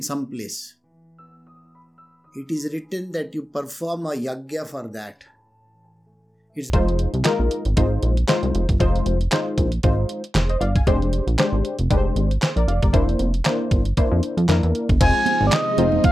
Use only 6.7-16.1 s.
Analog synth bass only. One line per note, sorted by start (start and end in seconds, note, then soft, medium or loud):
6.73 7.07 F1 loud
7.14 7.23 C2 medium
7.39 7.49 A#1 medium
7.65 7.75 G#1 medium
7.77 7.99 G#1 medium
8.03 8.24 A#1 medium
8.43 8.52 C2 medium
8.54 8.67 F1 loud
8.69 8.78 G1 medium
8.80 9.02 F1 loud
9.06 9.28 F1 medium
9.58 9.79 A#1 medium
9.84 10.05 G#1 medium
10.35 10.57 F1 medium
10.61 10.83 G1 medium
10.87 11.21 F1 loud
11.27 11.37 A#1 medium
11.53 11.62 G#1 medium
11.79 11.89 F1 medium
11.91 12.12 F1 loud
12.16 12.38 G#1 medium
12.56 12.66 A#1 medium
12.68 12.80 F1 medium
12.82 12.92 G1 medium
12.94 13.16 F1 loud
13.19 13.41 F1 loud
13.71 13.93 G1 medium
14.12 14.21 F2 loud
14.37 14.47 F2 medium
14.49 14.61 F2 loud
14.63 14.73 E2 loud
14.89 14.99 G1 medium
15.01 15.13 F1 loud
15.41 15.50 G#1 loud
15.78 16.00 F1 medium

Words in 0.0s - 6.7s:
some place. It is written that you perform a yagya for that. It's